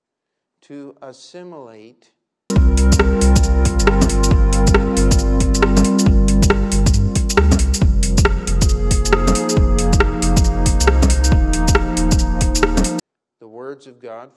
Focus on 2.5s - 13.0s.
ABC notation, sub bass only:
X:1
M:4/4
L:1/16
Q:"Swing 16ths" 1/4=137
K:Gphr
V:1 name="Sub bass" clef=bass
C,,4 C,, z C,,4- C,, G,,,4- G,,, | G,,,4 G,,, z G,,,8 z2 | G,,,4 G,,, z G,,,2 G,, z3 D,,2 C,, z | F,,,4 F,,, z F,,,8 z2 |
F,,,4 F,,, z F,,,4- F,,, C,,4- C,, | E,,,4 E,,, z E,,,8 z2 |]